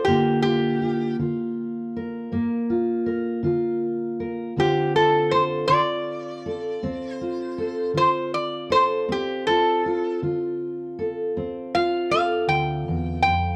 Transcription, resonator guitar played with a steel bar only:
0.05 0.41 G4 medium
0.42 1.16 G4 medium
4.60 4.95 G4 medium
4.96 5.32 A4 medium
5.31 5.67 C5 medium
5.68 7.14 D5 medium
7.14 7.91 C5 medium
7.97 8.33 C5 medium
8.34 8.70 D5 medium
8.72 9.08 C5 medium
9.12 9.46 G4 medium
9.47 10.20 A4 medium
11.75 12.10 F5 medium
12.11 12.47 F5 medium
12.49 13.21 G5 medium
13.22 13.55 G5 medium

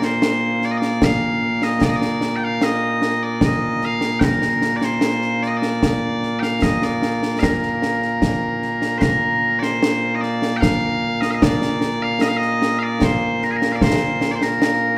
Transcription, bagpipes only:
0.00 14.97 A#2 medium
0.00 14.97 A#3 medium
0.00 0.65 C5 medium
0.65 0.71 D5 medium
0.71 0.77 D#5 medium
0.77 1.04 D5 medium
1.04 1.63 F5 medium
1.63 1.83 D#5 medium
1.83 1.89 D5 medium
1.89 1.96 D#5 medium
1.96 2.36 D5 medium
2.36 2.44 G5 medium
2.44 2.63 F5 medium
2.63 3.23 D#5 medium
3.23 3.44 D5 medium
3.44 3.85 D#5 medium
3.85 4.20 F5 loud
4.20 4.24 G5 medium
4.24 4.76 A#4 medium
4.76 4.84 D5 medium
4.84 5.43 C5 medium
5.43 5.48 D5 medium
5.48 5.57 D#5 medium
5.57 6.40 D5 medium
6.40 6.62 F5 medium
6.40 6.43 G5 medium
6.62 6.84 D#5 medium
6.84 7.39 D5 medium
7.39 7.44 F5 medium
7.44 8.98 A#4 medium
8.98 9.59 A#4 medium
8.98 9.01 C5 medium
9.59 10.15 C5 medium
9.59 9.62 D5 medium
10.15 10.21 D#5 medium
10.21 10.57 D5 medium
10.57 10.61 G5 loud
10.61 11.21 F5 loud
11.21 11.31 D#5 medium
11.31 11.43 D#5 medium
11.31 11.35 F5 medium
11.43 12.02 D5 loud
12.02 12.21 F5 loud
12.21 12.28 D#5 medium
12.28 12.37 F5 medium
12.37 12.79 D#5 loud
12.79 12.83 F5 medium
12.83 13.03 D5 medium
13.03 13.44 C5 medium
13.44 13.51 A#4 medium
13.51 13.56 G#4 medium
13.56 13.72 A#4 medium
13.72 13.82 D5 medium
13.72 13.76 F5 medium
13.82 14.31 C5 medium
14.31 14.35 D5 medium
14.35 14.43 C5 medium
14.43 14.97 A#4 medium

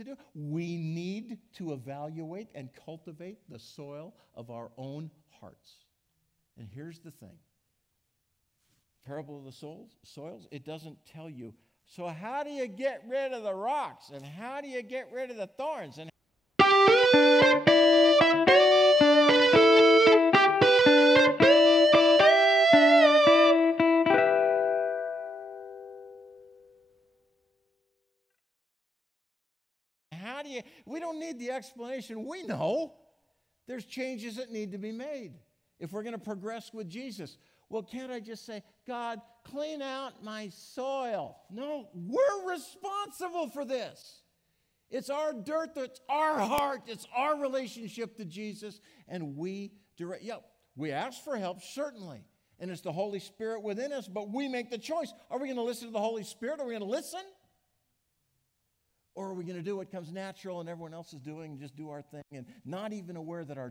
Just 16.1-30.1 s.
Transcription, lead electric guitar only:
16.60 16.85 G4 medium
16.88 17.37 B4 medium
17.42 17.49 C5 medium
17.68 18.17 D5 medium
18.21 18.28 E5 medium
18.48 19.30 D5 medium
19.29 19.53 B4 medium
19.56 20.11 A4 medium
20.35 20.42 G4 medium
20.62 21.16 B4 medium
21.16 21.23 C5 medium
21.43 21.91 D5 medium
21.95 22.19 D5 medium
22.21 23.08 E5 medium
23.08 23.49 D5 medium

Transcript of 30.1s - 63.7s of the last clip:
how do you. We don't need the explanation. We know there's changes that need to be made if we're going to progress with Jesus. Well, can't I just say, God, clean out my soil? No, we're responsible for this. It's our dirt, it's our heart, it's our relationship to Jesus, and we direct. Yeah, we ask for help, certainly and it's the Holy Spirit within us, but we make the choice. Are we going to listen to the Holy Spirit? Are we going to listen? Or are we going to do what comes natural and everyone else is doing and just do our thing and not even aware that our